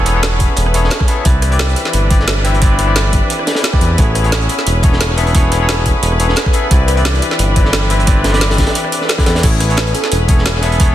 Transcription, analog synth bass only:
0.00 0.48 E1 medium
0.57 0.90 E1 medium
1.26 1.75 C2 loud
1.94 3.21 G1 medium
3.81 3.97 E2 loud
3.98 4.48 A1 loud
4.66 5.93 E1 medium
6.03 6.36 E1 loud
6.71 7.21 C2 loud
7.39 8.66 G1 medium
9.27 9.42 E2 loud
9.44 9.94 A1 loud
10.12 10.95 E1 medium

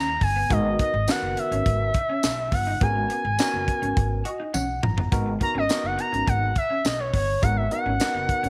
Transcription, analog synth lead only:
0.00 0.24 A#5 loud
0.23 0.53 G#5 loud
0.52 0.80 D#5 loud
0.81 1.12 D#5 medium
1.10 1.40 F#5 loud
1.39 2.55 E5 loud
2.54 2.82 F#5 medium
2.83 4.51 G#5 loud
5.43 5.55 A#5 loud
5.58 5.87 D#5 medium
5.86 5.99 F#5 medium
6.00 6.30 A#5 loud
6.28 6.57 F#5 loud
6.57 6.87 E5 loud
6.86 7.01 D#5 loud
7.00 7.13 C#5 medium
7.14 7.44 C#5 medium
7.42 7.58 F#5 loud
7.57 7.71 E5 medium
7.72 8.49 F#5 loud

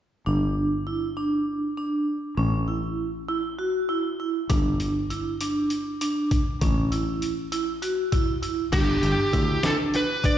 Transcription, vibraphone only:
0.26 0.67 D4 medium
0.87 1.07 E4 soft
1.17 1.57 D4 medium
1.77 2.18 D4 medium
2.37 2.58 C#4 medium
2.68 3.08 E4 soft
3.29 3.49 E4 medium
3.59 3.79 F#4 medium
3.89 4.09 E4 medium
4.20 4.40 E4 medium
4.50 4.90 D4 medium
5.11 5.31 E4 medium
5.41 5.81 D4 medium
6.01 6.41 D4 medium
6.62 6.82 C#4 medium
6.92 7.32 E4 medium
7.52 7.72 E4 medium
7.82 8.02 F#4 medium
8.12 8.32 E4 medium
8.42 8.62 E4 medium
8.72 9.12 D4 medium
9.33 9.53 E4 medium
9.63 10.03 D4 medium
10.24 10.38 D4 medium

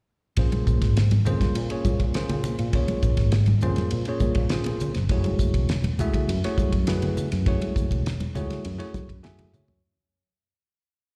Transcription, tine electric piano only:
0.38 0.97 A#3 medium
0.38 0.97 C#4 medium
0.38 0.97 F4 medium
0.38 0.98 G#4 medium
0.38 0.98 C5 medium
1.25 1.56 A#3 medium
1.25 1.56 C#4 medium
1.25 1.56 F4 medium
1.25 1.56 G#4 medium
1.25 1.56 C5 medium
1.70 2.01 A#3 medium
1.70 2.00 C#4 medium
1.70 2.00 F4 medium
1.70 2.01 G#4 medium
1.70 2.01 C#5 medium
2.15 2.55 A#3 medium
2.15 2.55 C#4 medium
2.15 2.55 F4 medium
2.15 2.55 G#4 medium
2.15 2.55 C5 medium
2.74 3.34 A#3 medium
2.74 3.34 C#4 medium
2.74 3.34 F4 medium
2.74 3.34 G#4 medium
2.74 3.34 C#5 medium
3.63 3.93 A#3 medium
3.63 3.92 C#4 medium
3.63 3.92 F4 medium
3.63 3.92 G#4 medium
3.63 3.93 C5 medium
4.08 4.37 A#3 medium
4.08 4.37 C#4 medium
4.08 4.37 F4 medium
4.08 4.38 G#4 medium
4.08 4.38 C#5 medium
4.50 4.91 A#3 medium
4.50 4.91 C#4 medium
4.50 4.91 F4 medium
4.50 4.91 G#4 medium
4.50 4.91 C5 medium
5.10 5.70 A3 medium
5.10 5.70 E4 medium
5.10 5.70 F#4 medium
5.10 5.70 G#4 medium
5.10 5.70 C#5 medium
6.00 6.29 A3 medium
6.00 6.29 E4 medium
6.00 6.29 F#4 medium
6.00 6.30 G#4 medium
6.00 6.30 E5 medium
6.45 6.74 A3 medium
6.45 6.74 E4 medium
6.45 6.74 F#4 medium
6.45 6.74 G#4 medium
6.45 6.74 C#5 medium
6.87 7.27 A3 medium
6.87 7.27 E4 medium
6.87 7.28 F#4 medium
6.87 7.28 G#4 medium
6.87 7.28 B4 medium
7.47 8.06 A3 medium
7.47 8.07 E4 medium
7.47 8.07 F#4 medium
7.47 8.06 G#4 medium
7.47 8.07 C#5 medium
8.35 8.65 A3 medium
8.35 8.65 E4 medium
8.35 8.65 F#4 medium
8.35 8.65 G#4 medium
8.35 8.65 C#5 medium
8.79 9.09 A3 medium
8.79 9.09 E4 medium
8.79 9.09 F#4 medium
8.79 9.09 G#4 medium
8.79 9.09 C#5 medium
9.23 9.63 A3 medium
9.23 9.63 E4 medium
9.23 9.63 F#4 medium
9.23 9.63 G#4 medium
9.23 9.63 E5 medium
9.23 9.51 G#5 medium
9.54 9.81 C#5 medium

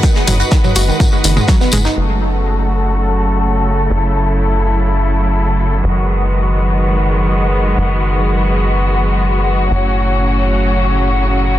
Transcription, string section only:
0.00 1.93 G#3 medium
0.00 1.93 D#4 medium
0.00 1.93 F#4 medium
0.00 1.93 B4 medium
0.00 1.93 F#5 medium
1.97 5.80 C#3 medium
1.97 9.67 F#3 medium
1.97 5.80 A3 medium
1.97 3.88 F#4 medium
1.97 5.80 A4 medium
3.90 5.82 E4 medium
5.84 9.67 D#3 medium
5.84 9.67 G#3 medium
5.84 9.67 B3 medium
5.84 11.58 F#4 medium
9.71 11.58 A2 medium
9.71 11.58 C#3 medium
9.71 11.58 F#3 medium
9.71 11.58 C#4 medium

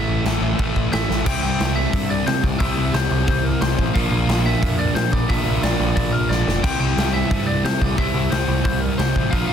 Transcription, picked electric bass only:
0.08 0.19 A1 medium
0.24 0.36 A1 medium
0.41 0.52 A1 medium
0.59 0.70 A1 medium
0.76 0.87 A1 medium
0.93 1.04 A1 medium
1.10 1.21 A1 medium
1.26 1.39 C2 loud
1.43 1.56 C2 medium
1.60 1.85 C2 medium
1.93 2.19 G2 medium
2.27 2.40 C3 medium
2.43 2.56 C2 medium
2.60 2.73 C2 loud
2.78 2.90 C2 medium
2.94 3.07 C2 loud
3.11 3.24 C2 medium
3.28 3.53 C2 loud
3.62 3.74 C2 medium
3.79 3.91 A1 medium
3.95 4.08 A#1 loud
4.11 4.24 A#1 loud
4.28 4.54 A#1 loud
4.63 4.88 F2 medium
4.95 5.08 A#2 medium
5.13 5.25 A#1 medium
5.30 5.42 A#1 loud
5.46 5.59 A#1 medium
5.62 5.75 A#1 loud
5.80 5.92 A#1 medium
5.97 6.22 A#1 medium
6.30 6.43 A#1 medium
6.46 6.59 F1 medium
6.64 6.76 C2 loud
6.79 6.92 C2 medium
6.96 7.22 C2 loud
7.31 7.56 G2 medium
7.64 7.77 C3 loud
7.81 7.94 C2 medium
7.98 8.11 C2 loud
8.14 8.27 C2 loud
8.32 8.44 C2 loud
8.48 8.61 C2 medium
8.65 8.91 C2 loud
8.99 9.12 C2 loud
9.16 9.28 A1 medium
9.32 9.45 A#1 medium
9.49 9.53 A#1 medium

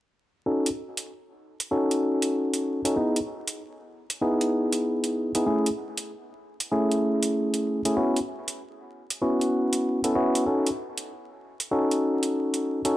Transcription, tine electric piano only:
0.46 0.68 C#4 medium
0.46 0.68 D#4 medium
0.46 0.68 F#4 medium
0.46 0.68 A4 medium
1.71 2.80 C#4 medium
1.71 2.80 D#4 medium
1.71 2.80 F#4 medium
1.71 2.80 A4 medium
2.85 2.95 C#4 medium
2.85 2.95 D#4 medium
2.85 2.95 F#4 medium
2.85 2.95 A4 medium
2.96 3.18 B3 medium
2.96 3.18 D#4 medium
2.96 3.18 E4 medium
2.96 3.18 G#4 medium
4.21 5.30 B3 medium
4.21 5.30 D#4 medium
4.21 5.30 E4 medium
4.21 5.30 G#4 medium
5.35 5.45 B3 medium
5.35 5.45 D#4 medium
5.35 5.45 E4 medium
5.35 5.45 G#4 medium
5.46 5.68 A3 medium
5.46 5.68 C#4 medium
5.46 5.68 E4 medium
5.46 5.68 G#4 medium
6.72 7.80 A3 medium
6.72 7.80 C#4 medium
6.72 7.80 E4 medium
6.72 7.80 G#4 medium
7.85 7.95 A3 medium
7.85 7.95 C#4 medium
7.85 7.95 E4 medium
7.85 7.95 G#4 medium
7.96 8.18 B3 medium
7.96 8.18 C#4 medium
7.96 8.18 E4 medium
7.96 8.18 F#4 medium
9.22 10.00 B3 medium
9.22 10.00 C#4 medium
9.22 10.00 E4 medium
9.22 10.00 F#4 medium
10.04 10.14 B3 medium
10.04 10.14 C#4 medium
10.04 10.14 E4 medium
10.04 10.14 A4 medium
10.15 10.44 B3 medium
10.15 10.44 C#4 medium
10.15 10.44 E4 medium
10.15 10.44 F#4 medium
10.46 10.68 C#4 medium
10.46 10.68 D#4 medium
10.46 10.68 F#4 medium
10.46 10.68 A4 medium
11.71 12.80 C#4 medium
11.71 12.80 D#4 medium
11.71 12.80 F#4 medium
11.71 12.80 A4 medium
12.85 12.95 C#4 medium
12.85 12.95 D#4 medium
12.85 12.95 F#4 medium
12.85 12.95 A4 medium

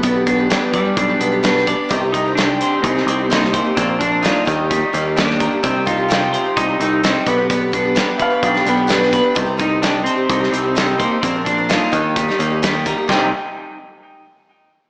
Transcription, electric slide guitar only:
0.03 0.47 B3 medium
0.72 1.62 G3 loud
2.12 2.35 D#4 loud
2.35 2.82 D4 medium
2.82 3.32 C4 medium
3.32 3.49 A#3 medium
3.52 3.77 A#3 medium
3.75 4.00 C4 medium
3.99 4.21 D4 medium
4.22 4.89 D#4 medium
5.17 5.63 D4 medium
5.63 5.85 C4 medium
5.87 6.53 F4 loud
6.56 6.79 D#4 medium
6.80 7.04 D#4 medium
7.04 7.27 C4 medium
7.27 7.49 B3 medium
7.50 8.39 B3 medium
9.59 9.83 D#4 medium
9.82 10.04 D4 loud
10.04 10.94 C4 loud
10.98 11.20 A#3 medium
11.22 11.46 C4 medium
11.45 11.69 D4 medium
11.69 12.35 D#4 medium
13.10 13.31 D#4 medium

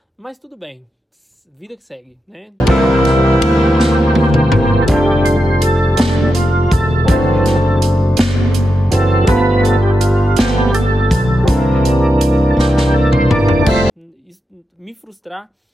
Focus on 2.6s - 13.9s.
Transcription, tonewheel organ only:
2.67 4.84 E3 medium
2.67 4.84 A#3 medium
2.67 4.84 C4 medium
2.67 4.84 G4 medium
4.82 4.89 A4 medium
4.88 5.37 D3 soft
4.88 5.37 G3 soft
4.88 5.38 A3 medium
4.88 5.27 G4 medium
5.25 5.63 C5 medium
5.62 6.37 A4 medium
5.96 6.30 D3 soft
5.96 6.30 G3 soft
5.96 6.31 A3 soft
6.35 6.73 F4 medium
6.73 7.78 A4 medium
7.07 7.56 E3 medium
7.07 7.56 F#3 soft
7.07 7.57 C4 medium
8.91 9.25 E3 soft
8.91 9.24 F#3 soft
8.91 9.25 C4 soft
8.91 9.30 A4 medium
9.27 9.76 F3 medium
9.27 9.77 A3 soft
9.27 9.77 B3 medium
9.27 9.66 B4 loud
9.63 9.81 A4 medium
9.82 9.91 G4 medium
10.00 10.39 F4 medium
10.39 10.72 F3 soft
10.39 10.72 A3 soft
10.39 10.72 B3 medium
10.39 10.76 G4 medium
10.74 11.44 A4 medium
11.48 13.63 E3 soft
11.48 13.63 A#3 soft
11.48 13.64 D4 medium
12.51 12.58 A4 medium
12.59 12.96 G4 medium
12.94 13.13 A4 medium
13.12 13.31 C5 medium
13.32 13.69 D5 medium
13.67 13.90 G3 medium
13.67 13.90 A3 soft
13.67 13.90 C5 loud
13.67 13.90 E5 medium

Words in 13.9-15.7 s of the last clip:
Isso, me frustrar